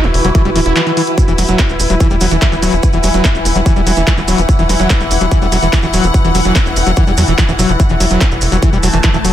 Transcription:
Already playing: E3 E4 F#4 B4
0.04 E1 E3, closed hi-hat
0.14 E1, open hi-hat
0.25 E1 F#3, closed hi-hat
0.35 E3, kick, closed hi-hat
0.45 E1 G3, closed hi-hat
0.56 D1 E3, open hi-hat
0.66 E1 E4, closed hi-hat
0.76 E3, clap, closed hi-hat
0.87 E3, closed hi-hat
0.97 E3, open hi-hat
1.07 closed hi-hat
1.18 E3 E4, kick, closed hi-hat, maracas
1.28 E1 E3, closed hi-hat, maracas
1.38 E1 F#3, open hi-hat, maracas
1.48 E1 F#3, closed hi-hat, maracas
1.59 E4, kick, clap, closed hi-hat, maracas
1.69 E1, closed hi-hat, maracas
1.80 E1, open hi-hat, maracas
1.90 E1 F#3, closed hi-hat, maracas
2.00 E3, kick, closed hi-hat, maracas
2.10 E1 G3, closed hi-hat, maracas
2.20 E1 F#3 F#5, open hi-hat, maracas
2.31 E1 E3, closed hi-hat, maracas
2.41 E3, kick, clap, closed hi-hat, maracas
2.52 E1 E3, closed hi-hat, maracas
2.62 D1 F#3, open hi-hat, maracas
2.73 E1 E3, closed hi-hat, maracas
2.83 kick, closed hi-hat, maracas
2.93 E1 E3, closed hi-hat, maracas
3.03 E1 F#3, open hi-hat, maracas
3.14 E1 F#3, closed hi-hat, maracas
3.25 E4, kick, clap, closed hi-hat, maracas
3.35 E1, closed hi-hat, maracas
3.45 E1, open hi-hat, maracas
3.56 E1 F#3, closed hi-hat, maracas
3.66 E3, kick, closed hi-hat, maracas
3.76 E1 G3, closed hi-hat, maracas
3.87 E1 F#3, open hi-hat, maracas
3.97 E1 E3, closed hi-hat, maracas
4.07 E3, kick, clap, closed hi-hat, maracas
4.18 E1 E3, closed hi-hat, maracas
4.28 D1 F#3, open hi-hat, maracas
4.38 E1 E3, closed hi-hat, maracas
4.49 kick, closed hi-hat, maracas
4.59 E1 E3, closed hi-hat, maracas
4.69 E1 F#3, open hi-hat, maracas
4.80 E1 F#3, closed hi-hat, maracas
4.90 E4, kick, clap, closed hi-hat, maracas
5.00 E1, closed hi-hat, maracas
5.11 E1, open hi-hat, maracas
5.21 E1 F#3, closed hi-hat, maracas
5.31 E3, kick, closed hi-hat, maracas
5.42 E1 G3, closed hi-hat, maracas
5.52 E1 F#3, open hi-hat, maracas
5.62 E1 E3, closed hi-hat, maracas
5.73 E3, kick, clap, closed hi-hat, maracas
5.82 E1 E3, closed hi-hat, maracas
5.93 D1 F#3, open hi-hat, maracas
6.04 E1 E3, closed hi-hat, maracas
6.14 kick, closed hi-hat, maracas
6.24 E1 E3, closed hi-hat, maracas
6.35 E1 F#3, open hi-hat, maracas
6.45 E1 F#3, closed hi-hat, maracas
6.56 E4, kick, clap, closed hi-hat, maracas
6.66 E1, closed hi-hat, maracas
6.76 E1, open hi-hat, maracas
6.87 E1 F#3, closed hi-hat, maracas
6.96 E3, kick, closed hi-hat, maracas
7.07 E1 G3, closed hi-hat, maracas
7.17 E2 F#3, open hi-hat, maracas
7.28 E1 E3, closed hi-hat, maracas
7.38 E3, kick, clap, closed hi-hat, maracas
7.49 E1 E3, closed hi-hat, maracas
7.59 E1 F#3, open hi-hat, maracas
7.69 E1 E3, closed hi-hat, maracas
7.80 E3 A3, kick, closed hi-hat, maracas
7.89 E1 E3, closed hi-hat, maracas
8.00 E1 F#3, open hi-hat, maracas
8.11 E1 F#3, closed hi-hat, maracas
8.21 E4, kick, clap, closed hi-hat, maracas
8.31 E1, closed hi-hat, maracas
8.41 E1, open hi-hat, maracas
8.52 E1 F#3, closed hi-hat, maracas
8.62 E3, kick, closed hi-hat, maracas
8.73 E1 G3, closed hi-hat, maracas
8.83 E1 F#3 A5, open hi-hat, maracas
8.93 E1 E3, closed hi-hat, maracas
9.03 E3, kick, clap, closed hi-hat, maracas
9.14 E1 E3, closed hi-hat, maracas
9.25 D1 F#3, open hi-hat, maracas

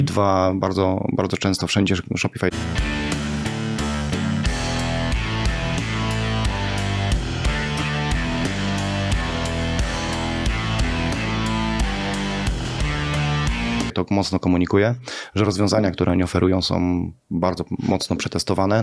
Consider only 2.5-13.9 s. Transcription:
Already playing: E2 A2 E3
2.78 D2 D3 A3 D4, kick, ride
3.12 D2 D3 A3, snare, ride
3.45 A2 D3 A3, ride
3.79 D2 D3 A3, ride
4.12 F#2 D3 A3, ride
4.46 E1 E2, kick, crash
4.79 ride
5.12 A1 A2, kick, ride
5.45 E1 E2, kick, ride
5.78 A1 A2, snare, ride
6.11 ride
6.45 G1 G2, kick, ride
6.78 ride
7.12 E1 E2, kick, ride
7.45 D2 D3, kick, ride
7.77 D2 D3, ride
8.11 E1 E2, kick, ride
8.45 G1 G2, snare, ride
8.78 ride
9.12 E1 E2, kick, ride
9.45 ride
9.79 E1 E2, kick, crash
10.13 ride
10.46 A1 A2, kick, ride
10.79 E1 E2, kick, ride
11.12 A1 A2, snare, ride
11.46 ride
11.79 G1 G2, kick, ride
12.14 ride
12.47 E1 E2, kick, ride
12.64 snare
12.80 D2 D3, kick, ride
13.14 D2 D3, ride
13.47 A#1 A#2, kick, ride
13.80 snare, ride

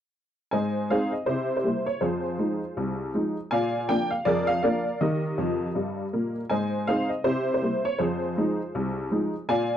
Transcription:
0.51 G#2 C5 D#5 G#5
0.90 G#3 C4 D#4 G#4 C5 F5
1.12 D#5
1.26 C3 E4 G4 C5
1.57 C5
1.64 G3 A#3 E4
1.86 C#5
2.01 F2 F4 G#4 C5
2.39 F3 G#3 D#4
2.77 C2
3.14 F3 G#3 D#4
3.51 A#2 D5 F5 G#5
3.89 F3 A#3 D4 G5
4.11 F5
4.25 F2 G#4 A#4 D5
4.47 F5
4.63 F3 A#3 D4 A#4 D5 F5
5.01 D#3 G4 A#4 D#5
5.38 F2 F3
5.75 G2 G3
6.13 A#2 A#3
6.50 G#2 C5 D#5 G#5
6.87 G#3 C4 D#4 G#4 C5 F5
7.09 D#5
7.24 C3 E4 G4 C5
7.54 C5
7.62 G3 A#3 E4
7.85 C#5
7.99 F2 F4 G#4 C5
8.37 F3 G#3 D#4
8.75 C2
9.11 F3 G#3 D#4
9.49 A#2 D5 F5 G#5

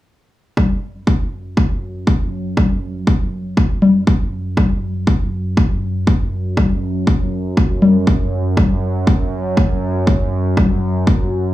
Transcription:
0.57 F#2, kick, low conga
1.07 kick
1.57 kick
2.07 kick
2.57 kick, low conga
3.07 kick
3.57 kick
3.82 low conga
4.07 kick
4.57 kick, low conga
5.07 kick
5.57 kick
6.07 kick
6.57 kick, low conga
7.07 kick
7.57 kick
7.82 low conga
8.07 kick
8.57 kick, low conga
9.07 kick
9.57 kick
10.07 kick
10.57 kick, low conga
11.07 kick

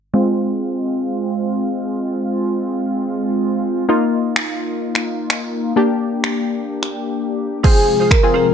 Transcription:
0.14 G#3 C4 F4
3.89 A#3 D#4 F4
4.36 finger snap
4.95 finger snap
5.30 finger snap
5.76 A#3 D4 G4
6.24 finger snap
6.83 finger snap
7.64 C3 F3 G#3 C4 F4 G#4 C5, kick, crash
7.87 muted clean electric guitar stroke
8.00 F4 G#4 C5
8.11 A#4, finger snap, kick
8.23 C4 F4 G#4, muted clean electric guitar stroke
8.34 F4 G#4 C5
8.47 muted clean electric guitar stroke

